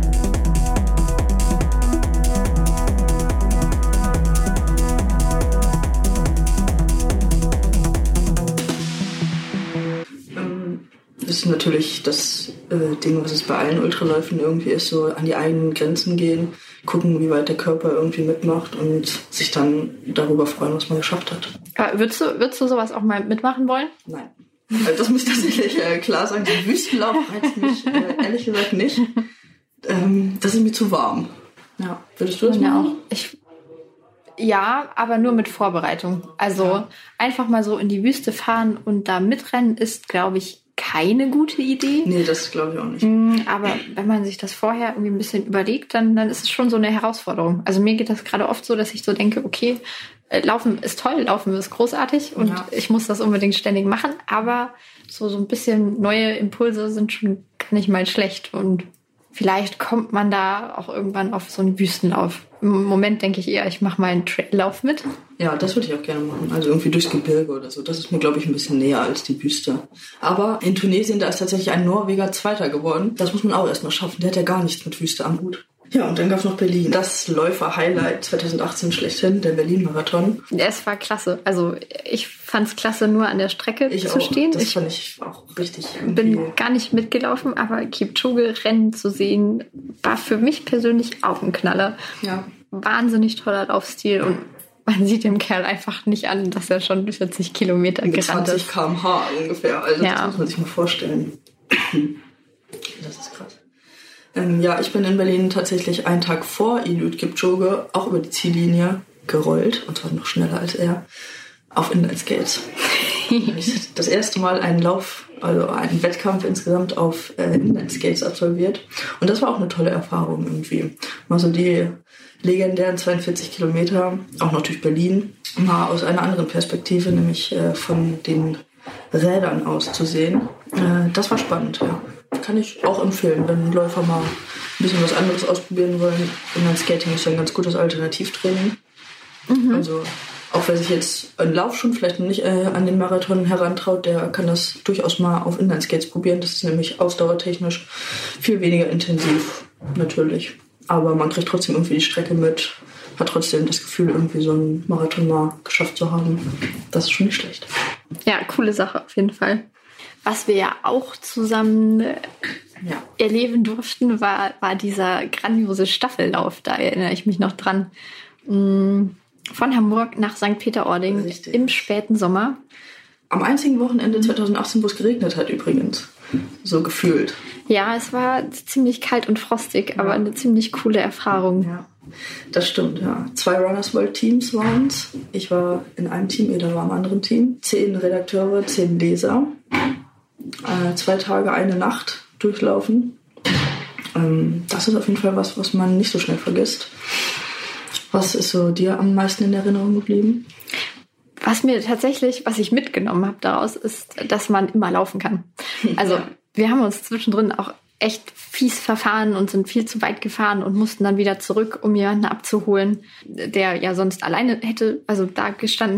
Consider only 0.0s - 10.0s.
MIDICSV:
0, 0, Header, 1, 6, 480
1, 0, Start_track
1, 0, Key_signature, 1, "minor"
1, 0, Tempo, 422535
1, 386, Time_signature, 4, 2, 24, 8
1, 11411, End_track
2, 0, Start_track
2, 0, Title_t, "Synth drone"
2, 0, Program_c, 0, 95
2, 0, Note_on_c, 0, 52, 77
2, 0, Note_on_c, 0, 59, 79
2, 9973, Note_off_c, 0, 52, 0
2, 9975, Note_off_c, 0, 59, 0
2, 9987, Note_on_c, 0, 52, 75
2, 9988, Note_on_c, 0, 59, 75
2, 11411, Note_off_c, 0, 52, 0
2, 11411, Note_off_c, 0, 59, 0
2, 11411, End_track
3, 0, Start_track
3, 0, Title_t, "Synth arpeggio sound"
3, 0, Program_c, 1, 84
3, 31, Note_on_c, 1, 52, 78
3, 96, Note_off_c, 1, 52, 0
3, 270, Note_on_c, 1, 55, 75
3, 368, Note_off_c, 1, 55, 0
3, 509, Note_on_c, 1, 52, 100
3, 575, Note_off_c, 1, 52, 0
3, 627, Note_on_c, 1, 52, 77
3, 696, Note_off_c, 1, 52, 0
3, 866, Note_on_c, 1, 55, 83
3, 971, Note_off_c, 1, 55, 0
3, 1108, Note_on_c, 1, 52, 102
3, 1177, Note_off_c, 1, 52, 0
3, 1230, Note_on_c, 1, 52, 75
3, 1295, Note_off_c, 1, 52, 0
3, 1471, Note_on_c, 1, 55, 75
3, 1568, Note_off_c, 1, 55, 0
3, 1711, Note_on_c, 1, 53, 75
3, 1776, Note_off_c, 1, 53, 0
3, 1826, Note_on_c, 1, 52, 84
3, 1868, Note_off_c, 1, 52, 0
3, 2066, Note_on_c, 1, 59, 75
3, 2136, Note_off_c, 1, 59, 0
3, 2189, Note_on_c, 1, 64, 76
3, 2229, Note_off_c, 1, 64, 0
3, 2306, Note_on_c, 1, 52, 100
3, 2376, Note_off_c, 1, 52, 0
3, 2431, Note_on_c, 1, 52, 76
3, 2496, Note_off_c, 1, 52, 0
3, 2671, Note_on_c, 1, 55, 78
3, 2768, Note_off_c, 1, 55, 0
3, 2911, Note_on_c, 1, 52, 102
3, 2976, Note_off_c, 1, 52, 0
3, 3026, Note_on_c, 1, 52, 80
3, 3096, Note_off_c, 1, 52, 0
3, 3267, Note_on_c, 1, 55, 85
3, 3371, Note_off_c, 1, 55, 0
3, 3507, Note_on_c, 1, 52, 100
3, 3576, Note_off_c, 1, 52, 0
3, 3631, Note_on_c, 1, 52, 76
3, 3696, Note_off_c, 1, 52, 0
3, 3871, Note_on_c, 1, 55, 82
3, 3968, Note_off_c, 1, 55, 0
3, 4110, Note_on_c, 1, 52, 97
3, 4175, Note_off_c, 1, 52, 0
3, 4228, Note_on_c, 1, 52, 83
3, 4297, Note_off_c, 1, 52, 0
3, 4466, Note_on_c, 1, 55, 78
3, 4571, Note_off_c, 1, 55, 0
3, 4706, Note_on_c, 1, 52, 99
3, 4776, Note_off_c, 1, 52, 0
3, 4831, Note_on_c, 1, 52, 79
3, 4896, Note_off_c, 1, 52, 0
3, 5072, Note_on_c, 1, 55, 79
3, 5169, Note_off_c, 1, 55, 0
3, 5310, Note_on_c, 1, 52, 106
3, 5376, Note_off_c, 1, 52, 0
3, 5426, Note_on_c, 1, 52, 74
3, 5496, Note_off_c, 1, 52, 0
3, 5666, Note_on_c, 1, 55, 89
3, 5771, Note_off_c, 1, 55, 0
3, 5907, Note_on_c, 1, 52, 98
3, 5976, Note_off_c, 1, 52, 0
3, 6030, Note_on_c, 1, 52, 76
3, 6095, Note_off_c, 1, 52, 0
3, 6272, Note_on_c, 1, 55, 78
3, 6369, Note_off_c, 1, 55, 0
3, 6512, Note_on_c, 1, 52, 97
3, 6577, Note_off_c, 1, 52, 0
3, 6628, Note_on_c, 1, 52, 82
3, 6697, Note_off_c, 1, 52, 0
3, 6867, Note_on_c, 1, 55, 80
3, 6971, Note_off_c, 1, 55, 0
3, 7109, Note_on_c, 1, 52, 101
3, 7177, Note_off_c, 1, 52, 0
3, 7232, Note_on_c, 1, 52, 78
3, 7296, Note_off_c, 1, 52, 0
3, 7473, Note_on_c, 1, 55, 75
3, 7569, Note_off_c, 1, 55, 0
3, 7713, Note_on_c, 1, 52, 103
3, 7777, Note_off_c, 1, 52, 0
3, 7830, Note_on_c, 1, 52, 76
3, 7898, Note_off_c, 1, 52, 0
3, 8069, Note_on_c, 1, 55, 82
3, 8172, Note_off_c, 1, 55, 0
3, 8307, Note_on_c, 1, 52, 98
3, 8377, Note_off_c, 1, 52, 0
3, 8431, Note_on_c, 1, 52, 77
3, 8496, Note_off_c, 1, 52, 0
3, 8671, Note_on_c, 1, 55, 78
3, 8769, Note_off_c, 1, 55, 0
3, 8911, Note_on_c, 1, 52, 98
3, 8976, Note_off_c, 1, 52, 0
3, 9026, Note_on_c, 1, 52, 86
3, 9096, Note_off_c, 1, 52, 0
3, 9267, Note_on_c, 1, 53, 94
3, 9371, Note_off_c, 1, 53, 0
3, 9391, Note_on_c, 1, 52, 76
3, 9430, Note_off_c, 1, 52, 0
3, 9506, Note_on_c, 1, 53, 107
3, 9576, Note_off_c, 1, 53, 0
3, 9631, Note_on_c, 1, 52, 75
3, 9696, Note_off_c, 1, 52, 0
3, 9871, Note_on_c, 1, 52, 72
3, 9936, Note_off_c, 1, 52, 0
3, 9986, Note_on_c, 1, 52, 83
3, 10056, Note_off_c, 1, 52, 0
3, 10227, Note_on_c, 1, 55, 73
3, 10331, Note_off_c, 1, 55, 0
3, 10468, Note_on_c, 1, 52, 97
3, 10537, Note_off_c, 1, 52, 0
3, 10593, Note_on_c, 1, 52, 78
3, 10657, Note_off_c, 1, 52, 0
3, 10832, Note_on_c, 1, 55, 73
3, 10929, Note_off_c, 1, 55, 0
3, 11072, Note_on_c, 1, 52, 96
3, 11136, Note_off_c, 1, 52, 0
3, 11188, Note_on_c, 1, 52, 71
3, 11257, Note_off_c, 1, 52, 0
3, 11411, End_track
4, 0, Start_track
4, 0, Title_t, "Sub bass"
4, 0, Program_c, 2, 38
4, 145, Note_on_c, 2, 28, 97
4, 263, Note_off_c, 2, 28, 0
4, 270, Note_on_c, 2, 28, 83
4, 384, Note_off_c, 2, 28, 0
4, 625, Note_on_c, 2, 28, 100
4, 742, Note_off_c, 2, 28, 0
4, 749, Note_on_c, 2, 28, 79
4, 863, Note_off_c, 2, 28, 0
4, 1105, Note_on_c, 2, 28, 102
4, 1222, Note_off_c, 2, 28, 0
4, 1229, Note_on_c, 2, 28, 80
4, 1344, Note_off_c, 2, 28, 0
4, 1585, Note_on_c, 2, 28, 102
4, 1702, Note_off_c, 2, 28, 0
4, 1709, Note_on_c, 2, 28, 82
4, 1824, Note_off_c, 2, 28, 0
4, 2066, Note_on_c, 2, 28, 96
4, 2184, Note_off_c, 2, 28, 0
4, 2191, Note_on_c, 2, 28, 85
4, 2305, Note_off_c, 2, 28, 0
4, 2547, Note_on_c, 2, 28, 99
4, 2664, Note_off_c, 2, 28, 0
4, 2671, Note_on_c, 2, 28, 76
4, 2784, Note_off_c, 2, 28, 0
4, 3026, Note_on_c, 2, 28, 100
4, 3143, Note_off_c, 2, 28, 0
4, 3150, Note_on_c, 2, 28, 81
4, 3264, Note_off_c, 2, 28, 0
4, 3507, Note_on_c, 2, 28, 108
4, 3624, Note_off_c, 2, 28, 0
4, 3631, Note_on_c, 2, 28, 78
4, 3744, Note_off_c, 2, 28, 0
4, 3986, Note_on_c, 2, 28, 94
4, 4103, Note_off_c, 2, 28, 0
4, 4109, Note_on_c, 2, 28, 83
4, 4224, Note_off_c, 2, 28, 0
4, 4466, Note_on_c, 2, 28, 97
4, 4583, Note_off_c, 2, 28, 0
4, 4589, Note_on_c, 2, 28, 78
4, 4704, Note_off_c, 2, 28, 0
4, 4946, Note_on_c, 2, 28, 100
4, 5063, Note_off_c, 2, 28, 0
4, 5070, Note_on_c, 2, 28, 83
4, 5184, Note_off_c, 2, 28, 0
4, 5427, Note_on_c, 2, 28, 100
4, 5544, Note_off_c, 2, 28, 0
4, 5550, Note_on_c, 2, 28, 84
4, 5664, Note_off_c, 2, 28, 0
4, 5906, Note_on_c, 2, 28, 100
4, 6023, Note_off_c, 2, 28, 0
4, 6030, Note_on_c, 2, 28, 82
4, 6144, Note_off_c, 2, 28, 0
4, 6386, Note_on_c, 2, 28, 96
4, 6502, Note_off_c, 2, 28, 0
4, 6509, Note_on_c, 2, 28, 77
4, 6623, Note_off_c, 2, 28, 0
4, 6865, Note_on_c, 2, 28, 99
4, 6981, Note_off_c, 2, 28, 0
4, 6988, Note_on_c, 2, 28, 79
4, 7103, Note_off_c, 2, 28, 0
4, 7345, Note_on_c, 2, 28, 106
4, 7462, Note_off_c, 2, 28, 0
4, 7468, Note_on_c, 2, 28, 80
4, 7583, Note_off_c, 2, 28, 0
4, 7825, Note_on_c, 2, 28, 96
4, 7942, Note_off_c, 2, 28, 0
4, 7949, Note_on_c, 2, 28, 82
4, 8063, Note_off_c, 2, 28, 0
4, 8306, Note_on_c, 2, 28, 96
4, 8422, Note_off_c, 2, 28, 0
4, 8429, Note_on_c, 2, 28, 85
4, 8544, Note_off_c, 2, 28, 0
4, 8785, Note_on_c, 2, 28, 98
4, 8903, Note_off_c, 2, 28, 0
4, 8910, Note_on_c, 2, 28, 85
4, 9024, Note_off_c, 2, 28, 0
4, 9265, Note_on_c, 2, 28, 104
4, 9382, Note_off_c, 2, 28, 0
4, 9388, Note_on_c, 2, 28, 78
4, 9503, Note_off_c, 2, 28, 0
4, 11411, End_track
5, 0, Start_track
5, 0, Title_t, "Downlifter"
5, 0, Program_c, 3, 103
5, 9987, Note_on_c, 3, 60, 72
5, 11411, Note_off_c, 3, 60, 0
5, 11411, End_track
6, 0, Start_track
6, 0, Title_t, "Drums"
6, 32, Note_on_c, 9, 42, 56
6, 146, Note_off_c, 9, 42, 0
6, 148, Note_on_c, 9, 46, 93
6, 262, Note_off_c, 9, 46, 0
6, 272, Note_on_c, 9, 42, 53
6, 386, Note_off_c, 9, 42, 0
6, 387, Note_on_c, 9, 36, 119
6, 387, Note_on_c, 9, 42, 77
6, 501, Note_off_c, 9, 36, 0
6, 501, Note_off_c, 9, 42, 0
6, 511, Note_on_c, 9, 42, 51
6, 511, Note_on_c, 9, 45, 67
6, 625, Note_off_c, 9, 42, 0
6, 625, Note_off_c, 9, 45, 0
6, 626, Note_on_c, 9, 46, 107
6, 740, Note_off_c, 9, 46, 0
6, 751, Note_on_c, 9, 42, 52
6, 865, Note_off_c, 9, 42, 0
6, 867, Note_on_c, 9, 36, 127
6, 867, Note_on_c, 9, 42, 77
6, 980, Note_off_c, 9, 42, 0
6, 981, Note_off_c, 9, 36, 0
6, 990, Note_on_c, 9, 42, 52
6, 1104, Note_off_c, 9, 42, 0
6, 1106, Note_on_c, 9, 45, 64
6, 1106, Note_on_c, 9, 46, 91
6, 1220, Note_off_c, 9, 45, 0
6, 1220, Note_off_c, 9, 46, 0
6, 1230, Note_on_c, 9, 42, 52
6, 1343, Note_off_c, 9, 42, 0
6, 1346, Note_on_c, 9, 42, 75
6, 1347, Note_on_c, 9, 36, 121
6, 1460, Note_off_c, 9, 42, 0
6, 1461, Note_off_c, 9, 36, 0
6, 1470, Note_on_c, 9, 42, 55
6, 1584, Note_off_c, 9, 42, 0
6, 1586, Note_on_c, 9, 46, 115
6, 1699, Note_off_c, 9, 46, 0
6, 1711, Note_on_c, 9, 42, 55
6, 1711, Note_on_c, 9, 45, 68
6, 1825, Note_off_c, 9, 42, 0
6, 1825, Note_off_c, 9, 45, 0
6, 1827, Note_on_c, 9, 36, 126
6, 1827, Note_on_c, 9, 42, 73
6, 1940, Note_off_c, 9, 36, 0
6, 1940, Note_off_c, 9, 42, 0
6, 1952, Note_on_c, 9, 42, 53
6, 2065, Note_off_c, 9, 42, 0
6, 2066, Note_on_c, 9, 46, 94
6, 2180, Note_off_c, 9, 46, 0
6, 2191, Note_on_c, 9, 42, 49
6, 2304, Note_off_c, 9, 42, 0
6, 2307, Note_on_c, 9, 36, 124
6, 2307, Note_on_c, 9, 42, 76
6, 2307, Note_on_c, 9, 82, 42
6, 2420, Note_off_c, 9, 36, 0
6, 2420, Note_off_c, 9, 42, 0
6, 2420, Note_off_c, 9, 82, 0
6, 2432, Note_on_c, 9, 42, 51
6, 2432, Note_on_c, 9, 82, 29
6, 2545, Note_off_c, 9, 42, 0
6, 2545, Note_off_c, 9, 82, 0
6, 2546, Note_on_c, 9, 46, 107
6, 2546, Note_on_c, 9, 82, 74
6, 2660, Note_off_c, 9, 46, 0
6, 2660, Note_off_c, 9, 82, 0
6, 2670, Note_on_c, 9, 42, 48
6, 2670, Note_on_c, 9, 82, 31
6, 2784, Note_off_c, 9, 42, 0
6, 2784, Note_off_c, 9, 82, 0
6, 2786, Note_on_c, 9, 42, 78
6, 2786, Note_on_c, 9, 45, 73
6, 2786, Note_on_c, 9, 82, 45
6, 2787, Note_on_c, 9, 36, 117
6, 2899, Note_off_c, 9, 42, 0
6, 2899, Note_off_c, 9, 45, 0
6, 2899, Note_off_c, 9, 82, 0
6, 2900, Note_off_c, 9, 36, 0
6, 2910, Note_on_c, 9, 42, 50
6, 3024, Note_off_c, 9, 42, 0
6, 3026, Note_on_c, 9, 46, 96
6, 3026, Note_on_c, 9, 82, 75
6, 3139, Note_off_c, 9, 46, 0
6, 3139, Note_off_c, 9, 82, 0
6, 3150, Note_on_c, 9, 42, 50
6, 3150, Note_on_c, 9, 82, 33
6, 3264, Note_off_c, 9, 42, 0
6, 3264, Note_off_c, 9, 82, 0
6, 3265, Note_on_c, 9, 42, 76
6, 3265, Note_on_c, 9, 82, 42
6, 3266, Note_on_c, 9, 36, 122
6, 3379, Note_off_c, 9, 42, 0
6, 3379, Note_off_c, 9, 82, 0
6, 3380, Note_off_c, 9, 36, 0
6, 3390, Note_on_c, 9, 42, 51
6, 3390, Note_on_c, 9, 45, 71
6, 3390, Note_on_c, 9, 82, 30
6, 3504, Note_off_c, 9, 42, 0
6, 3504, Note_off_c, 9, 45, 0
6, 3504, Note_off_c, 9, 82, 0
6, 3505, Note_on_c, 9, 46, 110
6, 3505, Note_on_c, 9, 82, 72
6, 3619, Note_off_c, 9, 46, 0
6, 3619, Note_off_c, 9, 82, 0
6, 3629, Note_on_c, 9, 42, 54
6, 3629, Note_on_c, 9, 82, 33
6, 3743, Note_off_c, 9, 42, 0
6, 3743, Note_off_c, 9, 82, 0
6, 3745, Note_on_c, 9, 42, 72
6, 3745, Note_on_c, 9, 82, 41
6, 3746, Note_on_c, 9, 36, 125
6, 3858, Note_off_c, 9, 42, 0
6, 3858, Note_off_c, 9, 82, 0
6, 3860, Note_off_c, 9, 36, 0
6, 3870, Note_on_c, 9, 42, 53
6, 3983, Note_off_c, 9, 42, 0
6, 3986, Note_on_c, 9, 45, 69
6, 3986, Note_on_c, 9, 46, 91
6, 3986, Note_on_c, 9, 82, 70
6, 4099, Note_off_c, 9, 45, 0
6, 4099, Note_off_c, 9, 46, 0
6, 4099, Note_off_c, 9, 82, 0
6, 4110, Note_on_c, 9, 42, 50
6, 4110, Note_on_c, 9, 82, 31
6, 4223, Note_off_c, 9, 42, 0
6, 4223, Note_off_c, 9, 82, 0
6, 4226, Note_on_c, 9, 36, 111
6, 4226, Note_on_c, 9, 42, 78
6, 4226, Note_on_c, 9, 82, 43
6, 4340, Note_off_c, 9, 36, 0
6, 4340, Note_off_c, 9, 42, 0
6, 4340, Note_off_c, 9, 82, 0
6, 4351, Note_on_c, 9, 42, 50
6, 4351, Note_on_c, 9, 82, 32
6, 4464, Note_off_c, 9, 42, 0
6, 4464, Note_off_c, 9, 82, 0
6, 4467, Note_on_c, 9, 46, 101
6, 4467, Note_on_c, 9, 82, 76
6, 4580, Note_off_c, 9, 46, 0
6, 4580, Note_off_c, 9, 82, 0
6, 4590, Note_on_c, 9, 42, 47
6, 4590, Note_on_c, 9, 45, 67
6, 4590, Note_on_c, 9, 82, 30
6, 4704, Note_off_c, 9, 42, 0
6, 4704, Note_off_c, 9, 45, 0
6, 4704, Note_off_c, 9, 82, 0
6, 4706, Note_on_c, 9, 36, 119
6, 4706, Note_on_c, 9, 42, 75
6, 4706, Note_on_c, 9, 82, 45
6, 4819, Note_off_c, 9, 42, 0
6, 4819, Note_off_c, 9, 82, 0
6, 4820, Note_off_c, 9, 36, 0
6, 4830, Note_on_c, 9, 42, 51
6, 4944, Note_off_c, 9, 42, 0
6, 4945, Note_on_c, 9, 46, 87
6, 4945, Note_on_c, 9, 82, 77
6, 5059, Note_off_c, 9, 46, 0
6, 5059, Note_off_c, 9, 82, 0
6, 5070, Note_on_c, 9, 42, 53
6, 5070, Note_on_c, 9, 82, 33
6, 5184, Note_off_c, 9, 42, 0
6, 5184, Note_off_c, 9, 82, 0
6, 5185, Note_on_c, 9, 42, 73
6, 5185, Note_on_c, 9, 45, 66
6, 5185, Note_on_c, 9, 82, 44
6, 5187, Note_on_c, 9, 36, 119
6, 5299, Note_off_c, 9, 42, 0
6, 5299, Note_off_c, 9, 45, 0
6, 5299, Note_off_c, 9, 82, 0
6, 5300, Note_off_c, 9, 36, 0
6, 5310, Note_on_c, 9, 42, 51
6, 5310, Note_on_c, 9, 82, 31
6, 5424, Note_off_c, 9, 42, 0
6, 5424, Note_off_c, 9, 82, 0
6, 5426, Note_on_c, 9, 46, 105
6, 5426, Note_on_c, 9, 82, 78
6, 5540, Note_off_c, 9, 46, 0
6, 5540, Note_off_c, 9, 82, 0
6, 5551, Note_on_c, 9, 42, 54
6, 5551, Note_on_c, 9, 82, 35
6, 5665, Note_off_c, 9, 42, 0
6, 5665, Note_off_c, 9, 82, 0
6, 5665, Note_on_c, 9, 42, 75
6, 5665, Note_on_c, 9, 82, 43
6, 5667, Note_on_c, 9, 36, 111
6, 5779, Note_off_c, 9, 42, 0
6, 5779, Note_off_c, 9, 82, 0
6, 5781, Note_off_c, 9, 36, 0
6, 5790, Note_on_c, 9, 42, 52
6, 5790, Note_on_c, 9, 45, 71
6, 5904, Note_off_c, 9, 42, 0
6, 5904, Note_off_c, 9, 45, 0
6, 5905, Note_on_c, 9, 46, 89
6, 5905, Note_on_c, 9, 82, 76
6, 6019, Note_off_c, 9, 46, 0
6, 6019, Note_off_c, 9, 82, 0
6, 6030, Note_on_c, 9, 42, 52
6, 6030, Note_on_c, 9, 82, 33
6, 6143, Note_off_c, 9, 42, 0
6, 6143, Note_off_c, 9, 82, 0
6, 6147, Note_on_c, 9, 36, 111
6, 6147, Note_on_c, 9, 42, 76
6, 6147, Note_on_c, 9, 82, 44
6, 6260, Note_off_c, 9, 36, 0
6, 6260, Note_off_c, 9, 42, 0
6, 6260, Note_off_c, 9, 82, 0
6, 6271, Note_on_c, 9, 42, 53
6, 6271, Note_on_c, 9, 82, 31
6, 6385, Note_off_c, 9, 42, 0
6, 6385, Note_off_c, 9, 82, 0
6, 6387, Note_on_c, 9, 45, 65
6, 6387, Note_on_c, 9, 46, 100
6, 6387, Note_on_c, 9, 82, 74
6, 6501, Note_off_c, 9, 45, 0
6, 6501, Note_off_c, 9, 46, 0
6, 6501, Note_off_c, 9, 82, 0
6, 6512, Note_on_c, 9, 42, 49
6, 6512, Note_on_c, 9, 82, 31
6, 6626, Note_off_c, 9, 42, 0
6, 6626, Note_off_c, 9, 82, 0
6, 6627, Note_on_c, 9, 36, 114
6, 6628, Note_on_c, 9, 42, 80
6, 6628, Note_on_c, 9, 82, 47
6, 6740, Note_off_c, 9, 36, 0
6, 6742, Note_off_c, 9, 42, 0
6, 6742, Note_off_c, 9, 82, 0
6, 6751, Note_on_c, 9, 42, 51
6, 6865, Note_off_c, 9, 42, 0
6, 6867, Note_on_c, 9, 46, 85
6, 6867, Note_on_c, 9, 82, 79
6, 6980, Note_off_c, 9, 46, 0
6, 6980, Note_off_c, 9, 82, 0
6, 6992, Note_on_c, 9, 42, 52
6, 6992, Note_on_c, 9, 45, 70
6, 6992, Note_on_c, 9, 82, 34
6, 7105, Note_off_c, 9, 42, 0
6, 7105, Note_off_c, 9, 45, 0
6, 7105, Note_off_c, 9, 82, 0
6, 7107, Note_on_c, 9, 36, 112
6, 7108, Note_on_c, 9, 42, 76
6, 7108, Note_on_c, 9, 82, 45
6, 7221, Note_off_c, 9, 36, 0
6, 7222, Note_off_c, 9, 42, 0
6, 7222, Note_off_c, 9, 82, 0
6, 7232, Note_on_c, 9, 42, 50
6, 7232, Note_on_c, 9, 82, 32
6, 7345, Note_off_c, 9, 42, 0
6, 7345, Note_off_c, 9, 82, 0
6, 7347, Note_on_c, 9, 46, 97
6, 7347, Note_on_c, 9, 82, 77
6, 7461, Note_off_c, 9, 46, 0
6, 7461, Note_off_c, 9, 82, 0
6, 7471, Note_on_c, 9, 42, 55
6, 7471, Note_on_c, 9, 82, 34
6, 7585, Note_off_c, 9, 42, 0
6, 7585, Note_off_c, 9, 82, 0
6, 7587, Note_on_c, 9, 36, 115
6, 7587, Note_on_c, 9, 42, 77
6, 7587, Note_on_c, 9, 45, 64
6, 7587, Note_on_c, 9, 82, 46
6, 7701, Note_off_c, 9, 36, 0
6, 7701, Note_off_c, 9, 42, 0
6, 7701, Note_off_c, 9, 45, 0
6, 7701, Note_off_c, 9, 82, 0
6, 7711, Note_on_c, 9, 42, 55
6, 7824, Note_off_c, 9, 42, 0
6, 7825, Note_on_c, 9, 46, 85
6, 7825, Note_on_c, 9, 82, 80
6, 7939, Note_off_c, 9, 46, 0
6, 7939, Note_off_c, 9, 82, 0
6, 7950, Note_on_c, 9, 42, 51
6, 7950, Note_on_c, 9, 82, 32
6, 8064, Note_off_c, 9, 42, 0
6, 8064, Note_off_c, 9, 82, 0
6, 8067, Note_on_c, 9, 36, 114
6, 8067, Note_on_c, 9, 42, 82
6, 8067, Note_on_c, 9, 82, 43
6, 8180, Note_off_c, 9, 36, 0
6, 8180, Note_off_c, 9, 42, 0
6, 8180, Note_off_c, 9, 82, 0
6, 8191, Note_on_c, 9, 42, 55
6, 8191, Note_on_c, 9, 45, 66
6, 8191, Note_on_c, 9, 82, 31
6, 8305, Note_off_c, 9, 42, 0
6, 8305, Note_off_c, 9, 45, 0
6, 8305, Note_off_c, 9, 82, 0
6, 8306, Note_on_c, 9, 46, 99
6, 8306, Note_on_c, 9, 82, 81
6, 8420, Note_off_c, 9, 46, 0
6, 8420, Note_off_c, 9, 82, 0
6, 8430, Note_on_c, 9, 42, 50
6, 8430, Note_on_c, 9, 82, 30
6, 8544, Note_off_c, 9, 42, 0
6, 8544, Note_off_c, 9, 82, 0
6, 8545, Note_on_c, 9, 42, 82
6, 8545, Note_on_c, 9, 82, 45
6, 8547, Note_on_c, 9, 36, 115
6, 8658, Note_off_c, 9, 42, 0
6, 8658, Note_off_c, 9, 82, 0
6, 8661, Note_off_c, 9, 36, 0
6, 8669, Note_on_c, 9, 42, 54
6, 8669, Note_on_c, 9, 82, 31
6, 8783, Note_off_c, 9, 42, 0
6, 8783, Note_off_c, 9, 82, 0
6, 8784, Note_on_c, 9, 45, 67
6, 8784, Note_on_c, 9, 46, 90
6, 8784, Note_on_c, 9, 82, 76
6, 8898, Note_off_c, 9, 45, 0
6, 8898, Note_off_c, 9, 46, 0
6, 8898, Note_off_c, 9, 82, 0
6, 8910, Note_on_c, 9, 42, 54
6, 8910, Note_on_c, 9, 82, 33
6, 9023, Note_off_c, 9, 42, 0
6, 9023, Note_off_c, 9, 82, 0
6, 9026, Note_on_c, 9, 42, 80
6, 9026, Note_on_c, 9, 82, 45
6, 9027, Note_on_c, 9, 36, 115
6, 9139, Note_off_c, 9, 42, 0
6, 9139, Note_off_c, 9, 82, 0
6, 9141, Note_off_c, 9, 36, 0
6, 9150, Note_on_c, 9, 42, 52
6, 9150, Note_on_c, 9, 82, 31
6, 9263, Note_off_c, 9, 42, 0
6, 9263, Note_off_c, 9, 82, 0
6, 9264, Note_on_c, 9, 46, 106
6, 9264, Note_on_c, 9, 82, 74
6, 9378, Note_off_c, 9, 46, 0
6, 9378, Note_off_c, 9, 82, 0
6, 9389, Note_on_c, 9, 42, 55
6, 9389, Note_on_c, 9, 45, 67
6, 9389, Note_on_c, 9, 82, 34
6, 9503, Note_off_c, 9, 42, 0
6, 9503, Note_off_c, 9, 45, 0
6, 9503, Note_off_c, 9, 82, 0
6, 9504, Note_on_c, 9, 42, 79
6, 9504, Note_on_c, 9, 82, 41
6, 9617, Note_off_c, 9, 42, 0
6, 9617, Note_off_c, 9, 82, 0
6, 9629, Note_on_c, 9, 42, 53
6, 9629, Note_on_c, 9, 82, 30
6, 9742, Note_off_c, 9, 42, 0
6, 9742, Note_off_c, 9, 82, 0
6, 9746, Note_on_c, 9, 38, 62
6, 9746, Note_on_c, 9, 46, 86
6, 9746, Note_on_c, 9, 82, 75
6, 9859, Note_off_c, 9, 38, 0
6, 9859, Note_off_c, 9, 46, 0
6, 9859, Note_off_c, 9, 82, 0
6, 9869, Note_on_c, 9, 38, 73
6, 9869, Note_on_c, 9, 42, 51
6, 9869, Note_on_c, 9, 82, 32
6, 9983, Note_off_c, 9, 38, 0
6, 9983, Note_off_c, 9, 42, 0
6, 9983, Note_off_c, 9, 82, 0
6, 11411, End_track
0, 0, End_of_file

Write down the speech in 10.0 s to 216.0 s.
Ähm, ist natürlich das äh, Ding, was es bei allen Ultraläufen irgendwie ist, so an die eigenen Grenzen gehen, gucken, wie weit der Körper irgendwie mitmacht und sich dann darüber freuen, was man geschafft hat. Aber würdest du, würdest du sowas auch mal mitmachen wollen? Nein. Also das muss ich tatsächlich äh, klar sagen. So Wüstenlauf reizt mich äh, ehrlich gesagt nicht. Ähm, das ist mir zu warm. Ja, würdest du das ja auch? Ich, ja, aber nur mit Vorbereitung. Also ja. einfach mal so in die Wüste fahren und da mitrennen ist, glaube ich, keine gute Idee. Nee, das glaube ich auch nicht. Mm, aber wenn man sich das vorher irgendwie ein bisschen überlegt, dann, dann ist es schon so eine Herausforderung. Also mir geht das gerade oft so, dass ich so denke, okay, äh, Laufen ist toll, Laufen ist großartig und ja. ich muss das unbedingt ständig machen, aber so, so ein bisschen neue Impulse sind schon gar nicht mal schlecht und vielleicht kommt man da auch irgendwann auf so einen Wüstenlauf. Im Moment denke ich eher, ich mache mal einen Traillauf mit. Ja, das würde ich auch gerne machen. Also irgendwie durchs Gebirge oder so. Das ist mir, glaube ich, ein bisschen näher als die Wüste. Aber in Tunesien, da ist tatsächlich ein Norweger Zweiter geworden. Das muss man auch erstmal schaffen. Der hat ja gar nichts mit Wüste am Hut. Ja, und dann gab es noch Berlin. Das Läufer-Highlight 2018 schlechthin, der Berlin-Marathon. Es war klasse. Also ich fand es klasse, nur an der Strecke Ich zu auch. stehen. Das ich fand ich auch richtig. irgendwie- bin gar nicht mitgelaufen, aber Kipchoge rennen zu sehen, war für mich persönlich auch ein Knaller. Ja, Wahnsinnig toller Laufstil und man sieht dem Kerl einfach nicht an, dass er schon 40 Kilometer mit gerannt 20 ist. km/h ungefähr. Also Ja. das muss man sich mal vorstellen. Das ist krass. Ähm, ja, ich bin in Berlin tatsächlich einen Tag vor Eliud Kipchoge auch über die Ziellinie gerollt und zwar noch schneller als er auf Inlineskates. Das erste Mal einen Lauf, also einen Wettkampf insgesamt auf äh, Inlineskates absolviert. Und das war auch eine tolle Erfahrung irgendwie. Mal so die legendären 42 Kilometer, auch durch Berlin, mal aus einer anderen Perspektive, nämlich äh, von den Rädern aus zu sehen. Äh, das war spannend, ja. Kann ich auch empfehlen, wenn Läufer mal ein bisschen was anderes ausprobieren wollen. Inline-Skating ist ja ein ganz gutes Alternativtraining. Also auch wer sich jetzt einen Lauf schon vielleicht noch nicht äh, an den Marathon herantraut, der kann das durchaus mal auf Inline-Skates probieren. Das ist nämlich ausdauertechnisch viel weniger intensiv, natürlich. Aber man kriegt trotzdem irgendwie die Strecke mit, hat trotzdem das Gefühl, irgendwie so einen Marathon mal geschafft zu haben. Das ist schon nicht schlecht. Ja, coole Sache auf jeden Fall. Was wir ja auch zusammen äh, Ja. erleben durften, war, war dieser grandiose Staffellauf. Da erinnere ich mich noch dran. Mm, Von Hamburg nach St. Peter-Ording im späten Sommer. Am einzigen Wochenende 2018, wo es geregnet hat übrigens. So gefühlt. Ja, es war ziemlich kalt und frostig, aber eine ziemlich coole Erfahrung. Ja, das stimmt, ja. Zwei Runners World Teams waren es. Ich war in einem Team, Eda war im anderen Team. Zehn Redakteure, zehn Leser. Äh, zwei Tage, eine Nacht durchlaufen. Ähm, das ist auf jeden Fall was, was man nicht so schnell vergisst. Was ist so dir am meisten in Erinnerung geblieben? Was mir tatsächlich, was ich mitgenommen habe daraus, ist, dass man immer laufen kann. Also wir haben uns zwischendrin auch echt fies verfahren und sind viel zu weit gefahren und mussten dann wieder zurück, um jemanden abzuholen, der ja sonst alleine hätte, also da gestanden